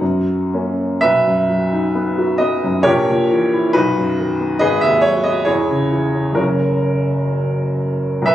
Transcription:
0.00 1.01 F#2 soft
0.00 0.48 F#4 medium
0.00 0.48 D#5 medium
0.00 0.51 F#5 medium
0.54 1.00 A#3 soft
0.54 1.00 C#4 soft
1.01 2.82 B1 medium
1.01 2.36 B4 medium
1.01 2.39 E5 loud
1.27 1.63 F#2 soft
1.50 1.86 F#3 soft
1.73 2.08 D#4 soft
1.95 2.31 B3 medium
2.18 2.54 F#4 soft
2.38 2.76 B3 medium
2.38 2.84 D#5 medium
2.64 2.86 F#2 medium
2.83 3.72 A#1 medium
2.83 3.70 G4 medium
2.83 3.70 A#4 medium
2.83 3.73 C#5 loud
3.08 3.44 A#2 medium
3.31 3.66 E3 medium
3.53 3.75 E4 medium
3.73 4.59 B1 medium
3.73 4.57 D#4 medium
3.73 4.57 F#4 medium
3.73 4.59 B4 loud
3.98 4.32 F#2 medium
4.19 4.53 D#3 medium
4.41 4.61 B3 medium
4.59 5.45 G#1 medium
4.59 4.81 G#4 medium
4.59 4.80 B4 loud
4.59 4.81 D#5 loud
4.81 5.17 D#2 medium
4.81 5.03 E5 loud
5.01 5.38 F#3 medium
5.01 5.24 C#5 loud
5.24 5.47 B3 medium
5.24 5.46 D#5 loud
5.45 6.36 E2 medium
5.45 6.34 E4 medium
5.45 6.34 G#4 medium
5.45 6.37 C#5 loud
5.69 6.05 C#3 soft
5.92 6.29 E3 soft
6.15 6.35 C#4 soft
6.32 8.22 F#2 medium
6.32 8.22 C#3 soft
6.32 8.23 F#3 soft
6.32 7.76 C#4 medium
6.32 7.79 A#4 medium
6.36 8.24 F#1 soft
6.36 7.76 F#4 medium
8.22 8.34 B1 medium
8.22 8.34 E5 loud
8.27 8.34 B4 medium

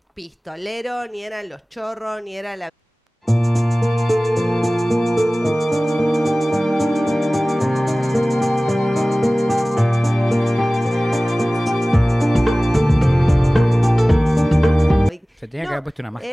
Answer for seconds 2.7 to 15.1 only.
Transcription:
3.27 5.44 A#2 medium
3.27 9.73 A#3 medium
3.27 5.42 F4 medium
3.27 5.42 A5 medium
3.27 7.57 D6 medium
3.27 shaker soft
3.44 shaker soft
3.55 4.62 F4 medium
3.55 shaker medium
3.71 shaker soft
3.82 4.90 A#3 medium
3.82 shaker soft
3.98 shaker soft
4.09 5.16 A4 medium
4.09 shaker medium
4.25 shaker soft
4.37 5.51 F3 medium
4.37 shaker soft
4.63 5.50 F4 medium
4.63 shaker medium
4.79 shaker soft
4.90 5.98 A#3 medium
4.90 shaker soft
5.06 shaker soft
5.17 5.50 A4 medium
5.17 shaker medium
5.33 shaker soft
5.44 7.60 D#3 medium
5.44 9.73 D#3 medium
5.44 7.59 G5 medium
5.44 shaker soft
5.61 shaker soft
5.71 6.78 D4 medium
5.71 shaker medium
5.88 shaker soft
5.98 7.06 A#3 medium
6.14 shaker soft
6.25 7.33 G4 medium
6.25 shaker medium
6.41 shaker soft
6.52 8.67 G3 medium
6.52 shaker soft
6.79 7.67 D4 medium
6.79 shaker medium
6.95 shaker soft
7.07 8.14 A#3 medium
7.07 shaker soft
7.22 shaker soft
7.34 8.40 G4 medium
7.34 shaker medium
7.49 shaker soft
7.60 9.77 C3 medium
7.60 9.74 G5 medium
7.60 9.74 C6 medium
7.60 shaker soft
7.76 shaker soft
7.87 8.94 D#4 medium
7.87 shaker medium
8.03 shaker soft
8.09 shaker soft
8.14 9.22 A#3 medium
8.14 shaker soft
8.23 shaker soft
8.31 shaker soft
8.41 9.49 G4 medium
8.41 shaker medium
8.57 shaker soft
8.68 10.85 G3 medium
8.68 shaker soft
8.96 9.83 D#4 soft
8.96 shaker medium
9.12 shaker soft
9.22 10.30 A#3 medium
9.22 shaker soft
9.38 shaker soft
9.49 10.58 G4 medium
9.49 shaker medium
9.58 shaker medium
9.66 shaker soft
9.71 shaker soft
9.77 11.93 A#2 medium
9.77 11.91 A#3 medium
9.77 14.05 F4 medium
9.77 15.09 G4 medium
9.77 11.91 G5 medium
9.77 14.05 D6 medium
9.77 shaker soft
9.93 shaker soft
10.04 11.12 D4 medium
10.04 shaker medium
10.31 11.39 A#3 medium
10.31 shaker soft
10.47 shaker soft
10.58 11.65 G4 medium
10.74 shaker soft
10.82 13.01 F3 medium
10.82 shaker soft
10.86 shaker soft
10.91 shaker soft
11.12 12.21 D4 medium
11.12 shaker medium
11.28 shaker soft
11.39 12.47 A#3 medium
11.39 shaker soft
11.55 shaker soft
11.67 11.99 G4 medium
11.67 shaker medium
11.82 shaker soft
11.93 14.10 A#2 medium
11.93 14.07 A5 medium
11.93 kick loud
11.93 shaker soft
12.09 shaker soft
12.21 13.28 D4 medium
12.21 shaker medium
12.35 12.69 A#1 medium
12.35 shaker soft
12.47 13.55 A#3 medium
12.47 cross-stick medium
12.47 shaker soft
12.63 shaker soft
12.74 12.95 D2 medium
12.74 13.82 A4 medium
12.74 shaker medium
12.89 kick medium
12.89 shaker soft
13.01 13.50 F1 medium
13.01 14.16 F3 medium
13.01 shaker soft
13.28 14.36 D4 medium
13.28 kick loud
13.28 shaker medium
13.44 shaker soft
13.55 14.04 A#1 medium
13.55 14.63 A#3 medium
13.55 cross-stick medium
13.55 shaker soft
13.72 shaker soft
13.83 13.98 G4 medium
13.83 shaker medium
13.98 14.16 A4 soft
13.98 shaker soft
14.09 14.45 D#2 medium
14.09 15.09 D#3 medium
14.09 15.09 G5 medium
14.09 15.09 D6 medium
14.09 kick loud
14.09 shaker soft
14.26 shaker soft
14.29 shaker soft
14.32 shaker soft
14.35 15.09 D4 medium
14.35 shaker soft
14.37 shaker medium
14.51 14.85 D#2 medium
14.51 shaker soft
14.63 15.09 A#3 medium
14.63 cross-stick medium
14.63 shaker soft
14.79 shaker soft
14.90 15.09 G2 medium
14.90 15.09 G4 medium
14.90 kick medium
15.06 shaker soft

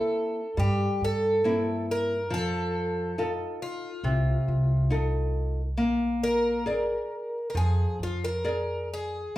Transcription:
0.00 0.40 A#3 soft
0.00 0.40 C4 soft
0.00 0.40 E4 soft
0.00 0.59 A4 medium
0.57 0.86 G2 medium
0.57 1.42 G3 medium
0.57 1.04 G4 medium
1.01 2.30 G2 medium
1.01 1.85 A4 medium
1.44 2.13 A#3 soft
1.44 2.14 C4 soft
1.44 2.14 E4 soft
1.91 2.33 A#4 medium
2.30 3.43 F2 medium
2.30 3.15 F3 medium
2.30 3.62 A4 medium
3.18 3.87 D#4 soft
3.18 3.87 F4 soft
3.18 3.88 A4 soft
3.62 4.88 F4 medium
4.04 4.32 C2 medium
4.04 4.89 C3 medium
4.48 5.77 C2 medium
4.90 5.60 D#4 soft
4.90 5.60 F4 soft
4.90 5.61 A4 soft
5.77 6.92 A#1 medium
5.77 6.63 A#3 medium
6.23 7.49 A#4 medium
6.66 7.37 G#4 soft
6.66 7.38 A#4 soft
6.66 7.38 D5 soft
7.50 7.56 A#4 medium
7.55 7.84 F2 medium
7.55 8.42 F3 soft
7.55 7.98 G#4 medium
7.99 9.36 F2 medium
7.99 8.22 F4 medium
8.24 8.88 A#4 medium
8.44 9.17 G#4 soft
8.44 9.17 A#4 soft
8.44 9.18 D5 soft
8.94 9.34 G#4 medium

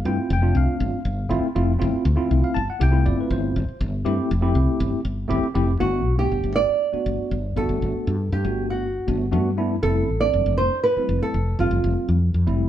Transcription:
0.05 0.16 G2 medium
0.05 0.29 A3 medium
0.05 0.29 C4 medium
0.05 0.29 E4 medium
0.05 0.30 F4 medium
0.05 0.30 G5 medium
0.30 0.52 F1 medium
0.30 0.56 G5 medium
0.42 0.99 A3 medium
0.42 0.99 C4 medium
0.42 0.99 D4 medium
0.42 0.99 F4 medium
0.55 0.66 C2 medium
0.55 1.27 F5 medium
0.80 0.91 G1 medium
1.05 1.27 G1 medium
1.29 1.41 G1 medium
1.29 1.46 A3 loud
1.29 1.46 C4 loud
1.29 1.46 E4 medium
1.29 1.46 F4 loud
1.43 muted fretless electric bass stroke soft
1.55 1.77 F1 medium
1.55 1.71 A3 medium
1.55 1.71 C4 medium
1.55 1.72 E4 medium
1.55 1.72 F4 loud
1.79 1.92 G1 loud
1.79 2.04 A3 medium
1.79 2.04 C4 medium
1.79 2.04 E4 medium
1.79 2.04 F4 medium
2.05 2.16 D2 medium
2.16 2.57 A3 medium
2.16 2.58 C4 medium
2.16 2.58 E4 medium
2.16 2.58 F4 loud
2.16 muted fretless electric bass stroke soft
2.31 2.42 C2 medium
2.44 2.56 F5 medium
2.44 muted fretless electric bass stroke soft
2.54 2.67 G1 medium
2.54 2.67 A5 loud
2.70 2.81 F#5 medium
2.79 3.07 C2 loud
2.79 2.88 A3 medium
2.79 2.88 C4 medium
2.79 2.88 E4 medium
2.79 2.89 G4 medium
2.79 3.06 G5 loud
2.91 3.57 A3 medium
2.91 3.57 C4 medium
2.91 3.57 E4 medium
2.91 3.57 F4 medium
3.06 3.17 G1 medium
3.06 3.18 D5 medium
3.21 3.32 B4 medium
3.31 3.52 G1 loud
3.31 3.78 C5 medium
3.56 3.67 G1 medium
3.68 muted fretless electric bass stroke soft
3.81 4.02 G1 loud
4.05 4.17 G2 medium
4.05 4.30 A3 loud
4.05 4.30 C4 medium
4.05 4.30 E4 medium
4.05 4.30 G4 loud
4.31 4.53 F1 loud
4.41 4.99 A3 medium
4.41 4.99 C4 medium
4.41 4.99 E4 medium
4.41 5.00 G4 loud
4.55 4.66 C2 medium
4.80 4.91 G1 medium
5.05 5.27 G1 medium
5.28 5.42 G1 medium
5.28 5.46 A3 loud
5.28 5.46 C4 loud
5.28 5.46 E4 medium
5.28 5.47 G4 loud
5.43 muted fretless electric bass stroke soft
5.54 5.77 F1 medium
5.54 5.72 A3 medium
5.54 5.72 C4 medium
5.54 5.72 E4 medium
5.54 5.72 G4 loud
5.79 6.06 G1 medium
5.79 6.05 A3 medium
5.79 6.05 B3 medium
5.79 6.05 D4 medium
5.79 6.18 F#4 medium
5.79 6.05 F#4 medium
6.06 6.28 B1 medium
6.18 6.67 A3 medium
6.18 6.67 B3 medium
6.18 6.67 D4 medium
6.18 6.67 G4 medium
6.18 6.55 G4 medium
6.32 6.43 G1 medium
6.44 6.66 G1 medium
6.56 7.60 D5 medium
6.92 7.34 A3 medium
6.92 7.34 B3 medium
6.92 7.34 D4 medium
6.92 7.34 F#4 medium
6.92 muted fretless electric bass stroke soft
7.06 7.17 G1 medium
7.31 7.53 G1 medium
7.56 7.68 G1 medium
7.56 8.13 A3 medium
7.56 8.14 B3 medium
7.56 8.14 D4 medium
7.56 8.14 F#4 medium
7.56 8.32 A4 medium
7.69 7.80 G1 medium
7.82 7.93 G1 medium
8.07 8.29 G2 medium
8.32 8.43 G2 medium
8.32 8.70 G4 medium
8.44 8.99 G1 medium
8.44 8.85 A3 medium
8.44 8.86 B3 medium
8.44 8.86 D4 medium
8.44 8.86 F#4 medium
8.70 9.17 F#4 medium
9.07 9.34 G1 medium
9.07 9.24 A3 medium
9.07 9.24 B3 medium
9.07 9.24 D4 medium
9.07 9.24 F#4 medium
9.32 9.76 G2 medium
9.32 9.49 A3 medium
9.32 9.49 B3 medium
9.32 9.49 D4 medium
9.32 9.49 F#4 loud
9.57 9.74 A3 medium
9.57 9.75 B3 medium
9.57 9.74 D4 medium
9.57 9.74 E4 loud
9.83 10.09 F1 medium
9.83 10.08 G3 medium
9.83 10.08 A3 medium
9.83 10.08 C4 medium
9.83 10.09 E4 medium
9.83 10.22 A4 medium
10.09 10.30 A1 medium
10.21 10.69 G3 medium
10.21 10.70 A3 medium
10.21 10.70 C4 medium
10.21 10.70 D4 medium
10.21 10.57 D5 medium
10.33 10.44 F1 medium
10.46 10.68 F1 medium
10.58 10.82 C5 medium
10.84 11.23 B4 medium
10.96 11.37 G3 medium
10.96 11.37 A3 medium
10.96 11.37 C4 medium
10.96 11.38 E4 medium
10.96 muted fretless electric bass stroke soft
11.09 11.20 F1 medium
11.23 11.61 A4 medium
11.34 11.56 F1 medium
11.59 11.70 F1 medium
11.59 12.16 G3 medium
11.59 12.16 A3 medium
11.59 12.16 C4 medium
11.59 12.16 F4 medium
11.59 12.06 F4 medium
11.71 11.82 F1 medium
11.84 11.95 F1 medium
12.09 12.31 F2 medium
12.34 12.45 F2 medium
12.47 12.68 F1 medium
12.47 12.68 G3 medium
12.47 12.68 A3 medium
12.47 12.68 C4 medium
12.47 12.68 E4 medium

